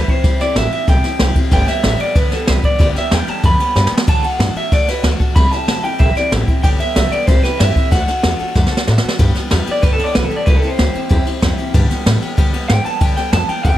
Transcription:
0.08 C4 E4 G4 C5, muted upright bass stroke, kick, ride
0.24 C2 C3 G3 C4 E4 G4, kick, snare, ride
0.40 C4 E4 G4 D5, muted upright bass stroke, snare, ride
0.55 A1 G3 C4 E4 G4 E5, snare, ride
0.72 C4 E4 G4 E5, muted upright bass stroke, ride
0.87 B1 C3 G3 C4 E4 G4 G5, kick, snare, ride
1.03 C4 E4 G4, muted upright bass stroke, snare, ride
1.19 C2 G3 C4 E4 G4, snare, ride
1.35 C4 E4 G4, muted upright bass stroke, kick, ride
1.51 G1 G2 D3 G3 B3 D4 G4 G5, kick, ride
1.67 G3 B3 D4 G4 E5, muted upright bass stroke, snare, ride
1.83 A1 G3 B3 D4 G4, snare, ride
1.99 G3 B3 D4 G4 D5, muted upright bass stroke, ride
2.15 B1 G2 D3 G3 B3 D4 G4 B4, kick, ride
2.31 G3 B3 D4 G4 A4, muted upright bass stroke, snare, ride
2.47 C2 G3 B3 D4 G4 B4, snare, ride
2.63 G3 B3 D4 G4 D5, muted upright bass stroke, kick, ride
2.79 D2 G2 D3 G3 B3 D4 G4 D5, kick, snare, ride
2.95 G3 B3 D4 G4 E5, muted upright bass stroke, snare, ride
3.11 E2 G3 B3 D4 G4 G5, snare, ride
3.27 G3 B3 D4 G4 A5, muted upright bass stroke, ride
3.43 F2 G2 D3 G3 B3 D4 G4 B5, kick, ride
3.59 G3 B3 D4 G4, muted upright bass stroke, ride
3.75 G2 G3 B3 D4 G4, snare
3.87 snare
3.91 G3 B3 D4 G4, muted upright bass stroke
3.97 snare
4.07 A2 D3 A3 D4 F#4 A4 A5, kick, ride, splash
4.23 D4 F#4 A4 F#5, muted upright bass stroke, ride
4.39 G2 A3 D4 F#4 A4, snare, ride
4.55 D4 F#4 A4 E5, muted upright bass stroke, ride
4.72 F#2 D3 A3 D4 F#4 A4 D5, kick, snare, ride
4.87 D4 F#4 A4 B4, muted upright bass stroke, snare, ride
5.03 D2 A3 D4 F#4 A4, snare, ride
5.20 D4 F#4 A4, muted upright bass stroke, kick, ride
5.36 C2 C3 G3 C4 E4 G4 B5, kick, snare, ride
5.51 C4 E4 G4 A5, muted upright bass stroke, snare, ride
5.67 B1 G3 C4 E4 G4, snare, ride
5.83 C4 E4 G4 G5, muted upright bass stroke, ride
5.99 A#1 C3 G3 C4 E4 G4 E5, kick, ride
6.15 C4 E4 G4 D5, muted upright bass stroke, snare, ride
6.31 A1 G3 C4 E4 G4, snare, ride
6.47 C4 E4 G4, muted upright bass stroke, kick, ride
6.63 G1 G2 D3 G3 B3 D4 G4 G5, kick, ride
6.79 G3 B3 D4 G4 E5, muted upright bass stroke, ride
6.95 B1 G3 B3 D4 G4, snare, ride
7.11 G3 B3 D4 G4 D5, muted upright bass stroke, ride
7.26 C2 C3 G3 C4 E4 G4 C5, kick, snare, ride
7.43 C4 E4 G4 B4, muted upright bass stroke, snare, ride
7.59 G2 G3 C4 E4 G4 E5, snare, ride
7.75 C4 E4 G4, muted upright bass stroke, kick, ride
7.91 D2 D3 A3 D4 F#4 A4 F#5, kick, snare, ride
8.08 D4 F#4 A4, muted upright bass stroke, snare, ride
8.23 E2 A3 D4 F#4 A4, snare, ride
8.39 D4 F#4 A4, muted upright bass stroke, ride
8.55 F#2 D3 A3 D4 F#4 A4, kick, snare
8.66 snare
8.71 D4 F#4 A4, muted upright bass stroke
8.77 snare
8.87 A2 A3 D4 F#4 A4, snare
8.98 snare
9.02 D4 F#4 A4, muted upright bass stroke
9.08 snare
9.19 G2 D3 G3 B3 D4 G4, kick, ride
9.35 G3 B3 D4 G4, muted upright bass stroke, snare, ride
9.50 E2 G3 B3 D4 G4, snare, ride
9.66 G3 B3 D4 G4, muted upright bass stroke, ride
9.71 D5
9.82 D2 G2 D3 G3 B3 D4 G4 B4, kick, ride
9.93 A4
9.98 G3 B3 D4 G4, muted upright bass stroke, ride
10.04 D5
10.14 B1 G3 B3 D4 G4 B4, snare, ride
10.25 A4
10.30 G3 B3 D4 G4, muted upright bass stroke, ride
10.36 D5
10.46 C2 C3 G3 C4 E4 G4 B4, kick, ride
10.56 A4
10.62 C4 E4 G4, muted upright bass stroke, ride
10.67 C5
10.77 D2 G3 C4 E4 G4, snare, ride
10.93 C4 E4 G4, muted upright bass stroke, ride
11.09 E2 C3 G3 C4 E4 G4, kick, ride
11.25 C4 E4 G4, muted upright bass stroke, ride
11.41 F2 G3 C4 E4 G4, kick, snare, ride
11.58 C4 E4 G4, muted upright bass stroke, ride
11.74 G2 D3 G3 B3 D4 G4, kick, ride
11.90 G3 B3 D4 G4, muted upright bass stroke, snare, ride
12.06 A2 G3 B3 D4 G4, snare, ride
12.22 G3 B3 D4 G4, muted upright bass stroke, ride
12.37 G2 B2 D3 G3 B3 D4 G4, kick, ride
12.53 G3 B3 D4 G4, muted upright bass stroke, ride
12.68 G#2 B3 D4 G4 G5, snare, ride
12.84 G3 B3 D4 G4 A5, muted upright bass stroke, ride
13.00 G2 D3 G3 B3 D4 G4 G5, kick, ride
13.17 G3 B3 D4 G4 G5, muted upright bass stroke, snare, ride
13.32 F2 G3 B3 D4 G4 A5, snare, ride
13.48 G3 B3 D4 G4 G5, muted upright bass stroke, ride
13.63 E2 G2 D3 G3 B3 D4 G4 G5, kick, ride

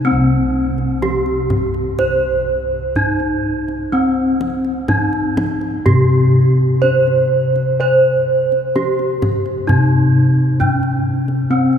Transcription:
Already playing: C3
0.05 C4
0.12 C2
0.78 kendang slap
1.02 C#4 G4, kendang high
1.26 kendang slap
1.50 kendang high, kendang low
1.74 kendang slap
1.99 C5, kendang low
2.96 C#4 D#4, kendang low
3.20 kendang slap
3.68 kendang slap
3.92 C4
4.41 kendang high
4.65 kendang slap
4.88 C#4 D#4, kendang high, kendang low
5.13 kendang slap
5.37 kendang high, kendang low
5.61 kendang slap
5.86 C3 G4, kendang low
6.82 C#4 C5
7.07 kendang slap
7.56 kendang slap
7.80 C5
8.52 kendang slap
8.76 C#4 G4, kendang high
8.99 kendang slap
9.22 kendang high, kendang low
9.46 kendang slap
9.67 C3 D#4, kendang low
10.60 C#4, kendang low
10.83 kendang slap
11.28 kendang slap
11.50 C4
11.73 kendang slap

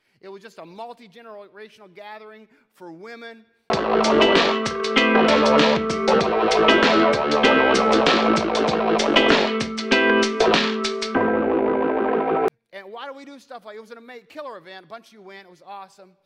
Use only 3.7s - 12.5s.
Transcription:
Already playing: A1 A3 G4 A4
3.73 kick, closed hi-hat, maracas
4.04 G1, closed hi-hat, maracas
4.21 C4 E4 G4 B4, closed hi-hat, maracas
4.35 snare, closed hi-hat, maracas
4.66 kick, closed hi-hat, maracas
4.71 cross-stick
4.75 cross-stick
4.80 cross-stick
4.84 cross-stick, closed hi-hat, maracas
4.88 cross-stick
4.91 cross-stick
4.94 C4 E4 G4 B4, cross-stick, closed hi-hat, maracas
5.15 A1, cross-stick
5.28 D2, snare, closed hi-hat, maracas
5.46 closed hi-hat, maracas
5.58 snare, closed hi-hat, maracas
5.76 kick
5.90 kick, maracas
6.07 C2, closed hi-hat, maracas
6.21 A1, kick, closed hi-hat, maracas
6.51 closed hi-hat, maracas
6.63 G#1
6.68 C4 E4 G4 B4, closed hi-hat, maracas
6.82 E2, snare, closed hi-hat, maracas
7.13 D2, kick, cross-stick, closed hi-hat, maracas
7.31 closed hi-hat, maracas
7.43 C2 C4 E4 G4 B4, closed hi-hat, maracas
7.75 closed hi-hat, maracas
7.92 closed hi-hat, maracas
8.06 A1, snare, closed hi-hat, maracas
8.36 kick, closed hi-hat, maracas
8.55 closed hi-hat, maracas
8.67 kick, closed hi-hat, maracas
8.99 G1, closed hi-hat, maracas
9.16 C4 E4 G4 B4, closed hi-hat, maracas
9.29 snare, closed hi-hat, maracas
9.61 kick, closed hi-hat, maracas
9.77 closed hi-hat, maracas
9.91 C4 E4 G4 B4, closed hi-hat, maracas
10.09 cross-stick
10.23 closed hi-hat, maracas
10.40 A1, closed hi-hat, maracas
10.54 snare, closed hi-hat, maracas
10.84 closed hi-hat, maracas
11.02 closed hi-hat, maracas
11.15 A1 C4 E4 G4 A4 B4 G5, sub drop
12.09 cross-stick

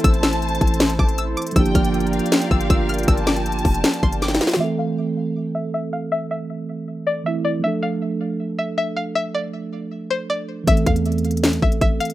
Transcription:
Already playing: E3 A3 C4 E4 A4 C5 A5
0.04 A1 A5 E6, kick, closed hi-hat
0.14 closed hi-hat
0.23 E6, snare, closed hi-hat
0.33 closed hi-hat
0.42 closed hi-hat
0.48 closed hi-hat
0.55 closed hi-hat
0.61 A1, kick, closed hi-hat
0.67 closed hi-hat
0.74 closed hi-hat
0.80 snare, closed hi-hat
0.90 closed hi-hat
0.99 A1 A5 D6, kick
1.09 closed hi-hat
1.18 E6, closed hi-hat
1.37 D6, closed hi-hat
1.42 closed hi-hat
1.47 closed hi-hat
1.51 F3 A#3, closed hi-hat
1.56 G1 D4 F4 A#4 D5 G5 E6, kick, closed hi-hat
1.60 G4
1.66 closed hi-hat
1.75 G1 F6, kick, closed hi-hat
1.84 closed hi-hat
1.94 closed hi-hat
2.00 closed hi-hat
2.07 closed hi-hat
2.13 F5, closed hi-hat
2.19 closed hi-hat
2.26 closed hi-hat
2.32 snare, closed hi-hat
2.42 closed hi-hat
2.51 G1 E6, kick
2.61 closed hi-hat
2.70 G1 E6, kick, closed hi-hat
2.89 F6, closed hi-hat
2.94 closed hi-hat
2.98 closed hi-hat
3.03 closed hi-hat
3.08 G1 A5 E6, kick, closed hi-hat
3.17 closed hi-hat
3.27 D6, snare, closed hi-hat
3.36 closed hi-hat
3.46 closed hi-hat
3.52 closed hi-hat
3.59 closed hi-hat
3.65 F1, kick, open hi-hat
3.74 closed hi-hat
3.84 snare, closed hi-hat
3.93 closed hi-hat
4.03 G1 C6, kick
4.13 closed hi-hat
4.22 G5 D6, snare, closed hi-hat
4.28 snare, closed hi-hat
4.35 snare, closed hi-hat
4.41 F5, snare, closed hi-hat
4.47 snare
4.54 E3, snare
4.59 A3 C4 E5
4.64 A4
4.79 F5
5.55 E5
5.74 E5
5.93 F5
6.12 E5
6.31 E5
7.07 D5
7.24 E3 A3 C4 E4 E5
7.45 D5
7.59 F3 A3
7.64 D4 A4 E5
7.83 F5
8.59 E5
8.78 E5
8.96 F5
9.15 E5
9.35 D5
10.10 C5
10.30 D5
10.64 A1 E3 A3, kick, closed hi-hat
10.68 C4 A4 E5
10.77 closed hi-hat
10.86 E2 F5, kick, closed hi-hat
10.96 closed hi-hat
11.06 closed hi-hat
11.12 closed hi-hat
11.18 closed hi-hat
11.25 closed hi-hat
11.31 closed hi-hat
11.37 closed hi-hat
11.44 snare, closed hi-hat
11.53 closed hi-hat
11.62 A1 E5, kick
11.72 closed hi-hat
11.81 A1 E5, kick, closed hi-hat
12.00 F5, closed hi-hat
12.05 closed hi-hat
12.10 closed hi-hat

